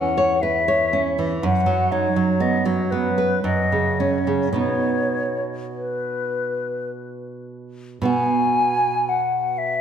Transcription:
Already playing: nylon-string guitar E2 C#4, flute F#5
0.18 nylon-string guitar C#5
0.42 nylon-string guitar B4, flute E5
0.68 nylon-string guitar C#5
0.93 nylon-string guitar C#4
1.19 nylon-string guitar E3
1.42 nylon-string guitar F#2, flute F#5
1.66 nylon-string guitar F#3
1.92 nylon-string guitar D#4, flute C#5
2.16 nylon-string guitar F#3
2.40 nylon-string guitar B3, flute D#5
2.65 nylon-string guitar F#3, flute C#5
2.91 nylon-string guitar B3, flute B4
3.18 nylon-string guitar B4
3.44 nylon-string guitar F#2, flute D#5
3.72 nylon-string guitar C#3
4.00 nylon-string guitar C#4, flute C#5
4.27 nylon-string guitar C#3
4.53 nylon-string guitar B2 B3 D#4
4.58 flute C#5
5.76 flute B4
8.02 nylon-string guitar B2 B3 F#4
8.06 flute G#5
9.09 flute F#5
9.58 flute E5

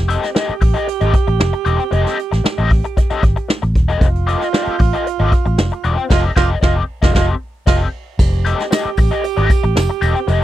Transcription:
Already playing: fingered electric bass F1, tenor saxophone G4
0.08 overdriven electric guitar C4 G4 A4 D#5, closed hi-hat
0.23 snare, closed hi-hat
0.35 overdriven electric guitar C4 G4 A4 D#5, snare
0.48 muted fingered electric bass stroke, closed hi-hat
0.61 fingered electric bass A1, muted overdriven electric guitar stroke, kick, open hi-hat
0.74 overdriven electric guitar C4 G4 A4 D#5, closed hi-hat
0.87 muted overdriven electric guitar stroke, closed hi-hat
1.01 fingered electric bass G#1, overdriven electric guitar C4 G4 A4 D#5, closed hi-hat
1.14 muted overdriven electric guitar stroke, kick, closed hi-hat
1.27 fingered electric bass A1, muted overdriven electric guitar stroke, closed hi-hat
1.40 fingered electric bass F1, muted overdriven electric guitar stroke, snare
1.53 muted overdriven electric guitar stroke, closed hi-hat
1.65 fingered electric bass E1, overdriven electric guitar C4 G4 A4 D#5, closed hi-hat
1.79 muted overdriven electric guitar stroke, closed hi-hat
1.91 fingered electric bass F1, overdriven electric guitar C4 G4 A4 D#5, closed hi-hat
2.06 snare, closed hi-hat
2.19 closed hi-hat
2.32 fingered electric bass A1, muted overdriven electric guitar stroke, snare, closed hi-hat
2.44 muted overdriven electric guitar stroke, snare
2.58 fingered electric bass A1, overdriven electric guitar C4 G4 A4 D#5, closed hi-hat
2.70 muted overdriven electric guitar stroke, kick, open hi-hat
2.84 muted overdriven electric guitar stroke, closed hi-hat
2.97 muted overdriven electric guitar stroke, kick, closed hi-hat
3.10 overdriven electric guitar C4 G4 A4 D#5, muted fingered electric bass stroke, closed hi-hat
3.23 fingered electric bass G#1, muted overdriven electric guitar stroke, kick, closed hi-hat
3.36 muted overdriven electric guitar stroke, closed hi-hat
3.48 muted overdriven electric guitar stroke, snare
3.62 fingered electric bass A1, muted overdriven electric guitar stroke, closed hi-hat
3.75 fingered electric bass D#1, kick, closed hi-hat
3.88 fingered electric bass E1, overdriven electric guitar C4 G4 A4 D#5, closed hi-hat
4.01 fingered electric bass F1, tenor saxophone F4, kick, closed hi-hat
4.15 closed hi-hat
4.27 overdriven electric guitar C4 G4 A4 D#5, closed hi-hat
4.41 snare, closed hi-hat
4.53 overdriven electric guitar C4 G4 A4 D#5, snare
4.66 muted fingered electric bass stroke, closed hi-hat
4.79 fingered electric bass A1, muted overdriven electric guitar stroke, kick, open hi-hat
4.93 overdriven electric guitar C4 G4 A4 D#5, closed hi-hat
5.06 muted overdriven electric guitar stroke, closed hi-hat
5.19 fingered electric bass G#1, overdriven electric guitar C4 G4 A4 D#5, closed hi-hat
5.32 muted overdriven electric guitar stroke, kick, closed hi-hat
5.45 fingered electric bass A1, muted overdriven electric guitar stroke, closed hi-hat
5.58 fingered electric bass F1, muted overdriven electric guitar stroke, snare
5.71 muted overdriven electric guitar stroke, closed hi-hat
5.84 fingered electric bass E1, overdriven electric guitar C4 G4 A4 D#5, closed hi-hat
5.98 muted overdriven electric guitar stroke, closed hi-hat
6.10 fingered electric bass F1, overdriven electric guitar C4 G4 A4 D#5, tenor saxophone F4, kick, snare, crash
6.36 fingered electric bass F1, overdriven electric guitar C4 G4 A4 D#5, tenor saxophone F4, kick, snare
6.62 fingered electric bass F1, overdriven electric guitar C4 G4 A4 D#5, tenor saxophone F4, kick, snare
7.02 fingered electric bass F1, overdriven electric guitar C4 G4 A4 D#5, tenor saxophone F4, kick, snare
7.14 fingered electric bass F1, overdriven electric guitar C4 G4 A4 D#5, tenor saxophone F4, kick, snare
7.67 fingered electric bass F1, overdriven electric guitar C4 G4 A4 D#5, tenor saxophone F4, kick, snare, crash
8.19 fingered electric bass F1, tenor saxophone G4, kick, crash, tambourine
8.33 closed hi-hat
8.45 overdriven electric guitar C4 G4 A4 D#5, closed hi-hat
8.59 snare, closed hi-hat
8.71 overdriven electric guitar C4 G4 A4 D#5, snare, tambourine
8.85 muted fingered electric bass stroke, closed hi-hat
8.97 fingered electric bass A1, muted overdriven electric guitar stroke, kick, open hi-hat, tambourine
9.11 overdriven electric guitar C4 G4 A4 D#5, closed hi-hat
9.23 muted overdriven electric guitar stroke, closed hi-hat, tambourine
9.37 fingered electric bass G#1, overdriven electric guitar C4 G4 A4 D#5, closed hi-hat
9.50 muted overdriven electric guitar stroke, kick, closed hi-hat, tambourine
9.63 fingered electric bass A1, muted overdriven electric guitar stroke, closed hi-hat
9.76 fingered electric bass F1, muted overdriven electric guitar stroke, snare, tambourine
9.89 muted overdriven electric guitar stroke, closed hi-hat
10.01 fingered electric bass E1, overdriven electric guitar C4 G4 A4 D#5, closed hi-hat, tambourine
10.15 muted overdriven electric guitar stroke, closed hi-hat
10.28 fingered electric bass F1, overdriven electric guitar C4 G4 A4 D#5, closed hi-hat, tambourine

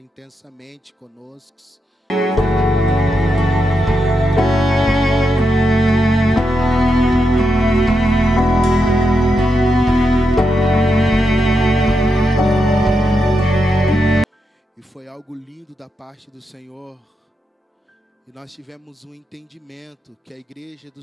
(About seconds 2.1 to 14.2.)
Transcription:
Already playing: cello F#3, grand piano G#3 C#4 F#4, steel-string acoustic guitar C#4 E4 G#4, ambient pad G#4 C#5 F#5
2.37 fingered electric bass F#1, steel-string acoustic guitar F#2 F#4, cello E3, grand piano A3 E4 F#4, ambient pad F#4 E5 A5
2.88 steel-string acoustic guitar C#4
3.12 fingered electric bass F#1
3.38 steel-string acoustic guitar F#4
3.87 fingered electric bass F#1, steel-string acoustic guitar A3
4.37 grand piano A3 E4 F#4, steel-string acoustic guitar C#4, cello C#4
4.87 fingered electric bass F#1, steel-string acoustic guitar A3
5.38 cello A3, steel-string acoustic guitar F#4
5.88 steel-string acoustic guitar C#4
6.36 fingered electric bass E1, grand piano E3 B3 E4 F#4, steel-string acoustic guitar E3 F#4, cello B3, ambient pad B5
6.88 steel-string acoustic guitar E4
7.12 fingered electric bass E1
7.38 cello A3, steel-string acoustic guitar F#4
7.87 fingered electric bass E1, steel-string acoustic guitar B3
8.36 cello G#3, grand piano B3 E4 F#4, steel-string acoustic guitar D4
8.63 steel-string acoustic guitar E4
8.87 fingered electric bass E1, steel-string acoustic guitar B3
9.37 fingered electric bass F#1, cello B3, steel-string acoustic guitar F#4
9.87 fingered electric bass E1, steel-string acoustic guitar E4
10.37 fingered electric bass F#1, steel-string acoustic guitar F#3 F#4, grand piano A3 D4 F#4, cello A3, ambient pad D5 A5
10.88 steel-string acoustic guitar D4
11.12 fingered electric bass F#1
11.38 steel-string acoustic guitar F#4
11.87 fingered electric bass F#1
12.37 grand piano F#3 D4 F#4, cello G#3, steel-string acoustic guitar D4
12.86 fingered electric bass F#1
13.38 cello F#3, steel-string acoustic guitar F#4
13.88 cello A3, steel-string acoustic guitar D4

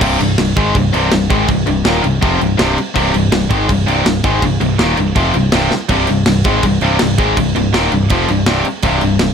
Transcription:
0.00 picked electric bass C1, distorted electric guitar C2 G2 C3, kick, crash
0.19 picked electric bass C1, distorted electric guitar C2 G2, crash
0.38 picked electric bass C1, distorted electric guitar C2 G2, snare, crash
0.57 picked electric bass G#1, distorted electric guitar G#2 D#3 G#3, kick, crash
0.75 picked electric bass C1, distorted electric guitar C2 G2, kick, crash
0.93 picked electric bass C1, distorted electric guitar C2 G2 C3, crash
1.11 picked electric bass C1, distorted electric guitar C2 G2, snare, crash
1.30 picked electric bass G#1, distorted electric guitar G#2 D#3 G#3, kick, crash
1.48 picked electric bass C1, distorted electric guitar C2 G2, kick, crash
1.66 picked electric bass C1, distorted electric guitar C2 G2, crash
1.84 picked electric bass D#1, distorted electric guitar D#2 A#2 D#3, snare, crash
2.03 picked electric bass C1, distorted electric guitar C2 G2, crash
2.21 picked electric bass F1, distorted electric guitar F2 C3 F3, kick, crash
2.40 picked electric bass C1, distorted electric guitar C2 G2, crash
2.57 picked electric bass C1, distorted electric guitar C2 G2 C3, snare, crash
2.77 muted distorted electric guitar stroke, muted picked electric bass stroke, crash
2.94 picked electric bass C1, distorted electric guitar C2 G2 C3, kick, crash
3.13 picked electric bass C1, distorted electric guitar C2 G2, crash
3.32 picked electric bass C1, distorted electric guitar C2 G2, snare, crash
3.50 picked electric bass G#1, distorted electric guitar G#2 D#3 G#3, kick, crash
3.69 picked electric bass C1, distorted electric guitar C2 G2, kick, crash
3.87 picked electric bass C1, distorted electric guitar C2 G2 C3, crash
4.05 picked electric bass C1, distorted electric guitar C2 G2, snare, crash
4.24 picked electric bass G#1, distorted electric guitar G#2 D#3 G#3, kick, crash
4.42 picked electric bass C1, distorted electric guitar C2 G2, kick, crash
4.60 picked electric bass C1, distorted electric guitar C2 G2, crash
4.79 picked electric bass D#1, distorted electric guitar D#2 A#2 D#3, snare, crash
4.97 picked electric bass C1, distorted electric guitar C2 G2, crash
5.16 picked electric bass F1, distorted electric guitar F2 C3 F3, kick, crash
5.34 picked electric bass C1, distorted electric guitar C2 G2, crash
5.52 picked electric bass C1, distorted electric guitar C2 G2 C3, snare, crash
5.71 muted picked electric bass stroke, muted distorted electric guitar stroke, snare
5.89 picked electric bass C1, distorted electric guitar C2 G2 C3, kick, crash
6.07 picked electric bass C1, distorted electric guitar C2 G2, crash
6.26 picked electric bass C1, distorted electric guitar C2 G2, snare, crash
6.44 picked electric bass G#1, distorted electric guitar G#2 D#3 G#3, kick, crash
6.63 picked electric bass C1, distorted electric guitar C2 G2, kick, crash
6.81 picked electric bass C1, distorted electric guitar C2 G2 C3, crash
6.99 picked electric bass C1, distorted electric guitar C2 G2, snare, crash
7.18 picked electric bass G#1, distorted electric guitar G#2 D#3 G#3, kick, crash
7.37 picked electric bass C1, distorted electric guitar C2 G2, kick, crash
7.55 picked electric bass C1, distorted electric guitar C2 G2, crash
7.73 picked electric bass D#1, distorted electric guitar D#2 A#2 D#3, snare, crash
7.92 picked electric bass C1, distorted electric guitar C2 G2, crash
8.09 picked electric bass F1, distorted electric guitar F2 C3 F3, kick, crash
8.28 picked electric bass C1, distorted electric guitar C2 G2, crash
8.46 picked electric bass C1, distorted electric guitar C2 G2 C3, snare, crash
8.65 muted picked electric bass stroke, muted distorted electric guitar stroke, crash
8.82 picked electric bass C1, distorted electric guitar C2 G2 C3, kick, crash
9.01 picked electric bass C1, distorted electric guitar C2 G2, crash
9.19 picked electric bass C1, distorted electric guitar C2 G2, snare, crash

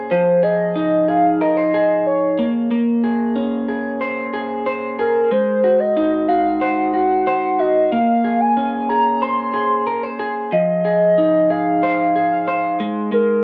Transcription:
Already playing: clean electric guitar A#3 C#4 G#4 C5
0.10 clean electric guitar F3, soft synth lead C5
0.43 clean electric guitar G#4, soft synth lead D#5
0.76 clean electric guitar D#4
1.08 clean electric guitar G#4, soft synth lead F5
1.41 clean electric guitar A#4, soft synth lead D#5
1.57 clean electric guitar C5
1.74 clean electric guitar G#4
2.07 soft synth lead C#5
2.39 clean electric guitar A#3
2.71 clean electric guitar A#3
3.04 clean electric guitar G#4
3.36 clean electric guitar C#4
3.69 clean electric guitar G#4
4.01 clean electric guitar C5
4.34 clean electric guitar G#4
4.66 clean electric guitar C5
4.99 clean electric guitar G#4, soft synth lead A#4
5.31 clean electric guitar G#3, soft synth lead C5
5.64 clean electric guitar F#4
5.80 soft synth lead D#5
5.97 clean electric guitar D#4
6.28 clean electric guitar F#4, soft synth lead F5
6.60 clean electric guitar C5, soft synth lead F#5
6.94 clean electric guitar F#4
7.27 clean electric guitar C5
7.60 clean electric guitar F#4, soft synth lead D#5
7.92 clean electric guitar A#3, soft synth lead F5
8.24 clean electric guitar G#4
8.40 soft synth lead G#5
8.57 clean electric guitar C#4
8.89 clean electric guitar G#4, soft synth lead A#5
9.22 clean electric guitar C5, soft synth lead C6
9.54 clean electric guitar G#4
9.87 clean electric guitar A#4
10.03 clean electric guitar C5
10.19 clean electric guitar G#4
10.52 clean electric guitar F3, soft synth lead D#5
10.85 clean electric guitar G#4
11.18 clean electric guitar D#4
11.50 clean electric guitar G#4, soft synth lead F5
11.83 clean electric guitar C5
12.15 clean electric guitar G#4
12.32 soft synth lead F5
12.47 clean electric guitar C5
12.80 clean electric guitar G#3
13.12 clean electric guitar G#3, soft synth lead A#4

